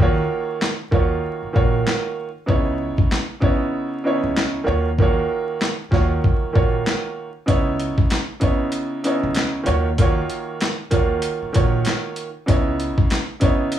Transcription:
0.00 0.20 D#2 loud
0.00 0.72 D#3 loud
0.00 0.73 A#3 loud
0.00 0.73 F4 medium
0.00 0.73 F#4 medium
0.00 0.74 C#5 loud
0.62 snare loud
0.62 clap medium
0.91 1.19 D#2 medium
0.91 1.50 D#3 loud
0.91 1.50 A#3 medium
0.91 1.51 F4 medium
0.91 1.51 F#4 medium
0.91 1.51 C#5 medium
0.91 kick medium
1.43 muted upright bass stroke soft
1.53 1.82 A#1 medium
1.53 2.27 D#3 medium
1.53 2.28 A#3 medium
1.53 2.28 F4 medium
1.53 2.28 F#4 medium
1.53 2.29 C#5 loud
1.53 kick loud
1.87 snare loud
1.87 clap medium
2.46 2.90 C#2 loud
2.46 3.21 C#3 medium
2.46 3.21 B3 medium
2.46 3.21 D#4 medium
2.46 3.22 E4 medium
2.46 3.22 C#5 loud
2.46 kick loud
2.98 kick loud
3.12 snare loud
3.12 clap medium
3.40 4.00 C#3 medium
3.40 4.00 B3 loud
3.40 4.00 D#4 medium
3.40 4.01 E4 medium
3.40 4.01 C#5 loud
3.40 kick medium
4.04 4.67 C#3 medium
4.04 4.67 B3 medium
4.04 4.68 D#4 medium
4.04 4.68 E4 medium
4.04 4.65 C#5 loud
4.24 4.34 C#2 medium
4.37 snare loud
4.37 clap medium
4.64 4.87 D#3 loud
4.64 4.88 A#3 medium
4.64 4.88 F4 medium
4.64 4.88 F#4 medium
4.64 4.89 C#5 loud
4.68 5.20 D#2 loud
4.98 5.72 D#3 loud
4.98 5.73 A#3 medium
4.98 5.73 F4 medium
4.98 5.73 F#4 medium
4.98 5.74 C#5 loud
4.98 kick loud
5.62 snare loud
5.62 clap medium
5.91 6.18 D#2 medium
5.91 6.50 D#3 loud
5.91 6.50 A#3 medium
5.91 6.51 F4 medium
5.91 6.51 F#4 medium
5.91 6.51 C#5 medium
5.91 kick medium
5.91 snare soft
6.24 kick medium
6.42 muted upright bass stroke soft
6.53 6.82 A#1 medium
6.53 7.27 D#3 medium
6.53 7.27 A#3 medium
6.53 7.28 F4 medium
6.53 7.28 F#4 medium
6.53 7.29 C#5 loud
6.53 kick loud
6.87 snare loud
6.87 clap medium
7.46 7.90 C#2 loud
7.46 8.21 C#3 medium
7.46 8.21 B3 medium
7.46 8.21 D#4 medium
7.46 8.22 E4 loud
7.46 8.22 C#5 loud
7.46 kick loud
7.46 closed hi-hat medium
7.80 closed hi-hat medium
7.98 kick loud
8.10 snare loud
8.10 clap medium
8.10 closed hi-hat medium
8.40 8.99 C#3 medium
8.40 9.00 B3 medium
8.40 9.00 D#4 medium
8.40 9.00 E4 medium
8.40 9.01 C#5 loud
8.40 kick medium
8.40 closed hi-hat medium
8.72 closed hi-hat loud
9.04 9.67 C#3 medium
9.04 9.67 B3 medium
9.04 9.67 D#4 medium
9.04 9.68 E4 medium
9.04 9.65 C#5 medium
9.04 closed hi-hat medium
9.23 9.34 C#2 medium
9.35 snare loud
9.35 clap medium
9.35 closed hi-hat medium
9.63 9.87 D#3 medium
9.63 9.88 A#3 medium
9.63 9.88 F4 medium
9.63 9.88 F#4 medium
9.63 9.89 C#5 loud
9.63 closed hi-hat medium
9.68 10.20 D#2 loud
9.98 10.72 D#3 loud
9.98 10.72 A#3 medium
9.98 10.73 F4 medium
9.98 10.73 F#4 medium
9.98 10.73 C#5 loud
9.98 kick loud
9.98 closed hi-hat medium
10.29 closed hi-hat medium
10.61 snare loud
10.61 clap medium
10.61 closed hi-hat medium
10.91 11.19 D#2 medium
10.91 11.50 D#3 loud
10.91 11.50 A#3 medium
10.91 11.50 F4 medium
10.91 11.51 F#4 medium
10.91 11.51 C#5 medium
10.91 kick medium
10.91 closed hi-hat medium
11.22 closed hi-hat loud
11.42 muted upright bass stroke soft
11.53 11.82 A#1 medium
11.53 12.27 D#3 loud
11.53 12.27 A#3 medium
11.53 12.28 F4 medium
11.53 12.28 F#4 medium
11.53 12.28 C#5 loud
11.53 kick loud
11.53 closed hi-hat medium
11.85 snare loud
11.85 clap medium
11.85 closed hi-hat medium
12.16 closed hi-hat medium
12.46 12.90 C#2 loud
12.46 13.21 C#3 medium
12.46 13.21 B3 medium
12.46 13.21 D#4 medium
12.46 13.22 E4 loud
12.46 13.22 C#5 loud
12.46 kick loud
12.46 closed hi-hat medium
12.80 closed hi-hat medium
12.98 kick loud
13.10 snare loud
13.10 clap medium
13.10 closed hi-hat medium
13.40 13.79 C#3 medium
13.40 13.79 B3 medium
13.40 13.79 D#4 medium
13.40 13.79 E4 medium
13.40 13.79 C#5 loud
13.40 kick medium
13.40 closed hi-hat medium
13.72 closed hi-hat loud

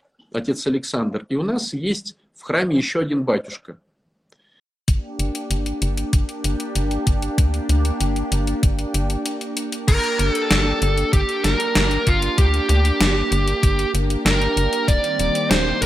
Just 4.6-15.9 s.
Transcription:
4.88 4.99 G1 medium
4.88 9.84 A#3 medium
4.88 9.84 D4 medium
4.88 9.84 G4 medium
4.88 kick loud
4.88 closed hi-hat medium
5.19 5.30 G1 medium
5.19 closed hi-hat medium
5.35 closed hi-hat medium
5.50 5.72 G1 medium
5.50 closed hi-hat medium
5.66 closed hi-hat soft
5.82 6.04 G1 loud
5.82 closed hi-hat medium
5.97 closed hi-hat medium
6.13 6.24 G1 loud
6.13 kick loud
6.13 closed hi-hat medium
6.29 closed hi-hat soft
6.44 6.55 G1 medium
6.44 closed hi-hat medium
6.60 closed hi-hat medium
6.75 6.97 G1 medium
6.75 closed hi-hat medium
6.91 closed hi-hat soft
7.07 7.29 G1 medium
7.07 kick loud
7.07 closed hi-hat medium
7.22 closed hi-hat medium
7.38 7.60 D2 medium
7.38 kick loud
7.38 closed hi-hat medium
7.54 closed hi-hat soft
7.69 7.91 D2 medium
7.69 closed hi-hat medium
7.85 closed hi-hat medium
8.00 8.22 G1 medium
8.00 closed hi-hat medium
8.16 closed hi-hat soft
8.32 8.54 G1 loud
8.32 closed hi-hat medium
8.47 closed hi-hat medium
8.63 8.85 G1 medium
8.63 kick loud
8.63 closed hi-hat medium
8.79 closed hi-hat soft
8.94 9.16 G1 medium
8.94 closed hi-hat medium
9.10 closed hi-hat medium
9.26 closed hi-hat medium
9.41 closed hi-hat soft
9.57 closed hi-hat medium
9.72 closed hi-hat medium
9.88 9.99 G1 medium
9.88 15.86 A#3 medium
9.88 14.84 D4 medium
9.88 15.86 G4 medium
9.88 10.19 A#4 loud
9.88 kick loud
9.88 closed hi-hat medium
9.88 crash medium
10.04 closed hi-hat soft
10.19 10.30 G1 medium
10.19 10.31 A#4 loud
10.19 closed hi-hat medium
10.31 11.13 A4 loud
10.35 closed hi-hat medium
10.51 10.73 G1 medium
10.51 snare loud
10.51 closed hi-hat medium
10.82 11.04 G1 loud
10.82 closed hi-hat medium
10.98 closed hi-hat medium
11.13 11.24 G1 loud
11.13 11.42 G4 loud
11.13 kick loud
11.13 closed hi-hat medium
11.29 closed hi-hat soft
11.44 11.55 G1 medium
11.44 12.09 A#4 loud
11.44 snare medium
11.44 closed hi-hat medium
11.60 closed hi-hat medium
11.75 11.98 G1 medium
11.75 snare loud
11.75 closed hi-hat medium
11.91 closed hi-hat soft
12.07 12.29 G1 loud
12.07 12.36 F4 medium
12.07 kick loud
12.07 closed hi-hat medium
12.22 closed hi-hat medium
12.38 12.60 D2 medium
12.38 12.68 G4 loud
12.38 kick loud
12.38 closed hi-hat medium
12.54 closed hi-hat soft
12.69 12.91 D2 medium
12.69 13.90 G4 medium
12.69 closed hi-hat medium
12.85 closed hi-hat medium
13.00 13.22 G1 medium
13.00 snare loud
13.00 closed hi-hat medium
13.32 13.54 G1 loud
13.32 closed hi-hat medium
13.48 closed hi-hat medium
13.63 13.85 G1 medium
13.63 kick loud
13.63 closed hi-hat medium
13.79 closed hi-hat soft
13.94 14.16 G1 medium
13.94 closed hi-hat medium
14.10 closed hi-hat medium
14.25 14.47 G1 loud
14.25 14.90 A#4 loud
14.25 snare loud
14.25 closed hi-hat medium
14.42 closed hi-hat soft
14.57 14.68 G1 medium
14.57 closed hi-hat medium
14.73 closed hi-hat medium
14.88 14.99 D#1 loud
14.88 15.86 D#3 medium
14.88 15.86 G3 medium
14.88 15.86 C4 medium
14.88 15.50 D5 loud
14.88 kick loud
14.88 closed hi-hat medium
15.04 closed hi-hat soft
15.19 15.30 D#1 medium
15.19 closed hi-hat medium
15.35 closed hi-hat medium
15.51 15.72 D#1 medium
15.51 15.83 C5 medium
15.51 snare loud
15.51 closed hi-hat medium
15.82 15.86 D#1 loud
15.82 15.86 A#4 loud
15.82 closed hi-hat medium

